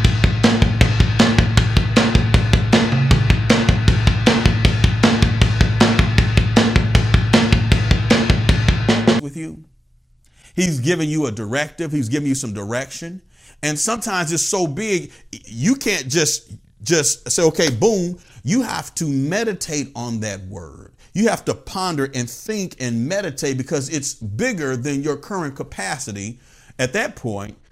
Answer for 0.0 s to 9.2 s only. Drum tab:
CC |x-x-x-x-|x-x-x-x-|x-x-x-x-|x-x-x-x-|
SD |--o---o-|--o---o-|--o---o-|--o---o-|
T1 |--------|-------o|--------|--------|
BD |oo-ooo-o|oo-ooo--|oo-ooo-o|oo-ooo-o|

CC |x-x-x-x-|x-x-x---|
SD |--o---o-|--o---oo|
T1 |--------|--------|
BD |oo-ooo-o|oo-ooo--|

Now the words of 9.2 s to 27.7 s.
with you he's given you a directive he's given you some direction and sometimes it's so big, you can't just just say, okay, boom. You have to meditate on that word. You have to ponder and think and meditate because it's bigger than your current capacity at that point